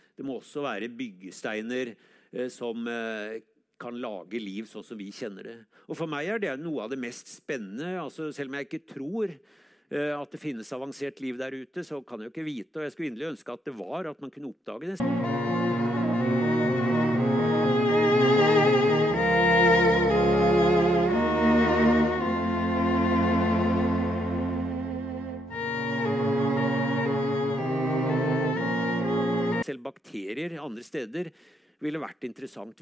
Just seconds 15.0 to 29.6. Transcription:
15.00 19.09 A#2 medium
15.00 15.22 F3 soft
15.00 15.21 C#4 soft
15.00 15.26 C#4 medium
15.22 15.49 C#3 medium
15.22 15.49 A#3 medium
15.22 15.89 F4 medium
15.47 15.73 F3 soft
15.47 15.71 C#4 soft
15.69 15.96 C#3 soft
15.69 15.94 A#3 soft
15.88 15.99 F#4 medium
15.93 16.18 F3 soft
15.93 16.17 C#4 medium
15.97 16.06 F4 medium
16.04 16.15 D#4 medium
16.13 16.23 F4 medium
16.18 16.42 C3 soft
16.18 16.43 C4 medium
16.18 17.20 F#4 medium
16.41 16.67 D#3 soft
16.41 16.68 D#4 soft
16.65 16.91 C3 soft
16.65 16.93 C4 soft
16.90 17.14 D#3 soft
16.90 17.15 D#4 soft
17.14 17.40 C3 medium
17.14 17.40 C4 medium
17.14 19.15 G#4 loud
17.38 17.66 D#3 medium
17.38 17.65 D#4 medium
17.63 17.90 C3 soft
17.63 17.90 C4 medium
17.89 18.11 D#3 soft
17.89 18.12 D#4 medium
18.12 18.38 C3 medium
18.12 18.40 C4 medium
18.36 18.64 D#3 medium
18.36 18.66 D#4 medium
18.63 18.88 C3 medium
18.63 18.90 C4 medium
18.87 19.11 D#3 medium
18.87 19.13 D#4 medium
19.12 21.16 C#2 medium
19.12 20.06 F3 medium
19.12 20.07 F4 medium
19.12 20.11 A#4 loud
20.10 21.14 F3 medium
20.10 21.15 F4 medium
20.10 21.11 G#4 medium
21.11 22.24 D#2 medium
21.11 22.24 A#3 medium
21.11 22.22 D#4 medium
21.11 22.23 F#4 loud
22.22 25.32 F2 medium
22.22 25.32 A3 medium
22.22 25.28 C4 medium
22.22 24.44 F4 medium
25.52 27.61 A#2 medium
25.52 27.61 C#3 medium
25.52 27.56 C#4 medium
25.52 26.07 A#4 medium
26.06 26.58 G#4 medium
26.56 27.07 A#4 medium
27.06 27.60 G#4 medium
27.58 28.58 C3 medium
27.58 28.57 D#3 medium
27.58 28.61 C4 medium
27.58 28.10 G4 medium
28.09 28.59 A4 medium
28.57 29.62 A#2 medium
28.57 29.62 F3 medium
28.57 29.54 C#4 soft
28.57 29.05 A#4 medium
29.05 29.54 G#4 medium
29.52 29.62 C#4 medium
29.52 29.62 A#4 medium

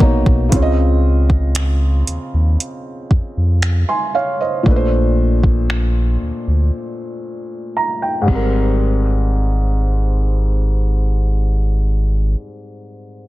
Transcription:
0.00 0.24 A#1 medium
0.00 0.51 B2 medium
0.00 0.52 A#3 medium
0.00 0.53 D#4 medium
0.00 0.53 C#5 medium
0.00 kick loud
0.26 0.50 B1 medium
0.26 kick loud
0.49 2.03 C#2 loud
0.49 4.60 C#3 medium
0.49 4.62 C4 medium
0.49 kick loud
0.49 closed hi-hat medium
0.54 4.63 F4 medium
0.54 0.60 C#5 medium
0.62 3.64 D#5 medium
1.30 kick medium
1.55 finger snap loud
1.55 closed hi-hat medium
2.07 2.18 D#2 soft
2.07 closed hi-hat medium
2.34 2.57 D#2 medium
2.60 closed hi-hat medium
3.11 3.21 F2 soft
3.11 kick medium
3.37 3.85 F2 medium
3.62 finger snap loud
3.62 closed hi-hat medium
3.89 4.13 G#5 medium
3.89 4.13 C6 medium
4.15 4.39 C#5 medium
4.15 4.39 F5 medium
4.41 4.75 C5 medium
4.41 4.89 D#5 medium
4.63 6.17 A#1 loud
4.63 8.23 A#2 medium
4.63 8.24 A3 medium
4.63 kick loud
4.67 8.25 D4 medium
4.67 4.74 B4 medium
4.76 8.29 C5 medium
5.43 kick medium
5.70 finger snap loud
6.22 6.32 D2 soft
6.48 6.71 D2 medium
7.77 8.00 A#5 medium
8.02 8.26 G5 medium
8.22 12.29 G#2 medium
8.26 12.35 G#1 loud
8.26 12.33 G3 medium
8.26 kick medium
8.26 crash medium
8.30 12.38 C4 medium
8.35 12.42 A#4 medium

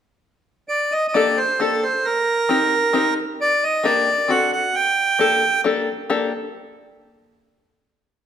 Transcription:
0.69 0.93 D5 medium
0.92 1.07 D#5 medium
1.08 1.15 D#5 medium
1.13 1.38 A#3 soft
1.13 1.38 D4 soft
1.13 1.39 G4 medium
1.13 1.39 A4 medium
1.13 1.39 D5 medium
1.37 1.61 C5 medium
1.59 1.83 A#3 soft
1.59 1.84 D4 soft
1.59 1.84 G4 soft
1.59 1.84 A4 medium
1.59 1.84 A4 soft
1.83 2.06 C5 medium
2.05 3.14 A#4 medium
2.49 2.73 C4 soft
2.49 2.73 D#4 soft
2.49 2.74 G4 soft
2.49 2.74 A#4 medium
2.93 3.17 C4 medium
2.93 3.18 D#4 medium
2.93 3.18 G4 soft
2.93 3.18 A#4 medium
3.41 3.64 D5 medium
3.64 3.86 D#5 medium
3.83 4.07 A#3 medium
3.83 4.08 D4 medium
3.83 4.08 G4 soft
3.83 4.08 A#4 medium
3.83 4.31 D5 medium
4.28 4.52 C4 soft
4.28 4.52 D4 soft
4.28 4.53 F#4 soft
4.28 4.53 A4 soft
4.28 4.51 F#5 medium
4.53 4.75 F#5 medium
4.75 5.61 G5 medium
5.19 5.43 A#3 soft
5.19 5.43 D4 soft
5.19 5.43 G4 soft
5.19 5.43 A4 medium
5.64 5.88 A#3 medium
5.64 5.88 D4 medium
5.64 5.89 G4 soft
5.64 5.89 A4 medium
6.10 6.32 A#3 medium
6.10 6.32 D4 soft
6.10 6.32 G4 medium
6.10 6.32 A4 medium

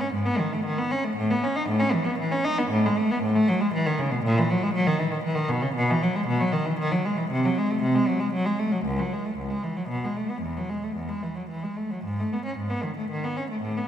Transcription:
0.01 0.13 C#4 medium
0.13 0.26 G#2 medium
0.26 0.39 B3 medium
0.39 0.52 D#3 medium
0.53 0.65 A3 medium
0.65 0.78 D#3 medium
0.78 0.91 B3 medium
0.91 1.04 C#4 medium
1.04 1.17 A3 medium
1.16 1.29 A2 medium
1.31 1.43 B3 medium
1.44 1.55 C#4 medium
1.56 1.68 D#4 medium
1.68 1.80 A2 medium
1.80 1.92 C#4 medium
1.93 2.05 E3 medium
2.06 2.18 B3 medium
2.18 2.31 E3 medium
2.32 2.44 C#4 medium
2.44 2.57 D#4 medium
2.58 2.71 B3 medium
2.71 2.83 A2 loud
2.86 2.98 G#3 medium
2.98 3.10 A3 medium
3.11 3.23 B3 medium
3.23 3.34 A2 medium
3.36 3.48 A3 medium
3.48 3.60 F#3 medium
3.61 3.73 G#3 medium
3.74 3.85 E3 medium
3.86 3.98 D#3 medium
3.99 4.11 C#3 medium
4.11 4.23 B2 medium
4.24 4.36 A#2 loud
4.38 4.49 E3 medium
4.51 4.62 F#3 medium
4.63 4.75 G#3 medium
4.74 4.86 F#3 loud
4.87 4.99 D#3 medium
4.99 5.11 E3 medium
5.12 5.24 D#3 medium
5.24 5.36 E3 loud
5.35 5.48 D#3 medium
5.49 5.62 B2 medium
5.62 5.76 C#3 medium
5.75 5.88 B2 loud
5.91 6.03 E3 medium
6.03 6.15 F#3 medium
6.16 6.28 G#3 medium
6.27 6.40 B2 medium
6.40 6.53 F#3 medium
6.53 6.66 D#3 medium
6.66 6.79 E3 medium
6.79 6.91 D#3 medium
6.91 7.04 F#3 medium
7.05 7.17 G#3 medium
7.18 7.30 E3 medium
7.30 7.42 C3 medium
7.45 7.56 F#3 medium
7.58 7.69 G#3 medium
7.71 7.82 A3 medium
7.82 7.94 C3 medium
7.95 8.07 G#3 medium
8.08 8.20 F#3 medium
8.20 8.33 G#3 medium
8.33 8.45 F#3 medium
8.46 8.58 G#3 medium
8.59 8.72 A3 medium
8.72 8.85 F#3 medium
8.85 8.98 C#2 medium
8.99 9.12 F#3 medium
9.13 9.25 G#3 medium
9.26 9.38 A3 medium
9.37 9.50 C#2 medium
9.50 9.63 G#3 medium
9.63 9.76 E3 medium
9.77 9.89 F#3 medium
9.89 10.01 B2 medium
10.04 10.16 G#3 medium
10.17 10.29 A3 medium
10.30 10.42 B3 medium
10.41 10.54 E2 medium
10.57 10.69 F#3 medium
10.70 10.82 G#3 medium
10.84 10.96 A3 medium
10.96 11.09 E2 medium
11.09 11.22 G#3 medium
11.23 11.36 E3 medium
11.36 11.49 F#3 soft
11.49 11.62 E3 medium
11.63 11.77 G#3 soft
11.76 11.90 A3 soft
11.90 12.04 F#3 soft
12.04 12.18 G#2 medium
12.20 12.32 A3 medium
12.33 12.45 B3 medium
12.45 12.57 C#4 medium
12.57 12.70 G#2 medium
12.70 12.83 B3 medium
12.83 12.96 D#3 medium
12.97 13.09 A3 medium
13.10 13.22 D#3 medium
13.24 13.36 B3 medium
13.36 13.49 C#4 medium
13.50 13.62 A3 medium
13.62 13.74 A2 medium
13.77 13.88 B3 medium

